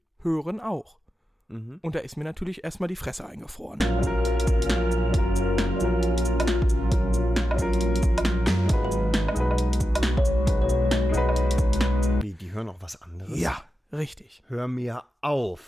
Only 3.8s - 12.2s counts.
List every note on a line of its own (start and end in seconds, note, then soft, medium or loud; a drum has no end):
3.80 4.02 A#1 medium
3.80 3.99 F#3 medium
3.80 8.69 F#3 medium
3.80 4.02 C#4 medium
3.80 9.57 C#4 medium
3.80 4.04 F4 medium
3.80 8.69 F4 loud
3.80 4.07 A#4 medium
3.80 8.69 A#4 medium
3.80 8.70 F5 medium
3.80 snare medium
3.80 closed hi-hat medium
3.99 5.09 F#3 loud
3.99 5.11 C#4 medium
4.03 5.13 A#1 medium
4.03 5.13 F4 medium
4.03 5.14 A#4 loud
4.03 kick medium
4.03 cabasa medium
4.25 closed hi-hat medium
4.40 closed hi-hat medium
4.47 kick loud
4.47 cabasa medium
4.62 closed hi-hat medium
4.70 snare medium
4.70 closed hi-hat soft
4.92 cabasa medium
5.10 5.71 F#1 loud
5.10 5.75 F#3 medium
5.10 5.77 C#4 medium
5.10 kick loud
5.10 closed hi-hat soft
5.15 5.79 F4 medium
5.15 5.81 A#4 loud
5.36 cabasa medium
5.58 snare medium
5.58 closed hi-hat medium
5.76 6.88 F#3 medium
5.76 6.89 C#4 medium
5.76 cabasa medium
5.81 7.58 A#1 medium
5.81 6.90 F4 medium
5.81 6.92 A#4 medium
6.03 closed hi-hat medium
6.18 closed hi-hat medium
6.25 cabasa medium
6.40 closed hi-hat medium
6.40 low woodblock medium
6.47 snare medium
6.47 closed hi-hat medium
6.62 kick loud
6.69 cabasa medium
6.89 7.06 F#3 medium
6.89 7.07 C#4 medium
6.89 7.07 F4 medium
6.89 7.08 A#4 medium
6.89 kick loud
6.89 closed hi-hat medium
7.14 cabasa medium
7.36 snare medium
7.36 closed hi-hat medium
7.51 8.65 F#3 loud
7.51 low woodblock medium
7.56 8.49 A#1 medium
7.56 8.67 C#4 medium
7.56 8.68 F4 loud
7.56 kick medium
7.56 cabasa medium
7.62 8.69 A#4 loud
7.73 closed hi-hat soft
7.81 closed hi-hat medium
7.96 closed hi-hat medium
8.03 kick loud
8.03 cabasa medium
8.18 closed hi-hat medium
8.18 low woodblock medium
8.25 snare loud
8.25 closed hi-hat medium
8.47 8.68 F#2 loud
8.47 snare medium
8.47 cabasa medium
8.65 9.30 G#3 medium
8.65 9.33 D#4 medium
8.69 9.27 G#1 medium
8.69 12.21 G#3 medium
8.69 9.35 F#4 medium
8.69 9.36 B4 loud
8.69 kick loud
8.69 closed hi-hat medium
8.85 9.07 B4 medium
8.91 12.21 F#4 medium
8.91 cabasa medium
9.14 snare loud
9.14 closed hi-hat medium
9.28 10.43 G#3 medium
9.28 12.21 D#4 medium
9.28 low woodblock medium
9.34 11.13 B1 medium
9.34 10.44 D#4 medium
9.34 10.46 F#4 medium
9.34 cabasa medium
9.40 10.47 B4 loud
9.51 low woodblock soft
9.58 closed hi-hat medium
9.73 closed hi-hat medium
9.80 kick medium
9.80 cabasa medium
9.95 closed hi-hat medium
9.95 low woodblock medium
10.03 snare loud
10.03 closed hi-hat medium
10.17 10.41 C#5 medium
10.17 kick loud
10.25 cabasa medium
10.45 10.62 G#3 medium
10.45 10.62 D#4 medium
10.45 10.63 F#4 medium
10.45 kick loud
10.45 closed hi-hat medium
10.49 10.64 B4 medium
10.57 12.21 B4 medium
10.62 10.67 C#5 medium
10.69 10.79 C#5 medium
10.69 cabasa medium
10.91 snare loud
10.91 closed hi-hat medium
11.09 12.19 G#3 loud
11.09 12.21 D#4 loud
11.14 12.21 B1 medium
11.14 12.21 F#4 medium
11.14 12.21 B4 loud
11.14 cabasa medium
11.29 low woodblock soft
11.36 closed hi-hat medium
11.51 closed hi-hat medium
11.58 kick loud
11.58 cabasa medium
11.73 closed hi-hat medium
11.81 snare loud
11.81 closed hi-hat medium
12.03 cabasa medium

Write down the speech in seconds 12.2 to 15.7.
Wie, die hören auch was anderes? Ja, richtig. Hör mir auf.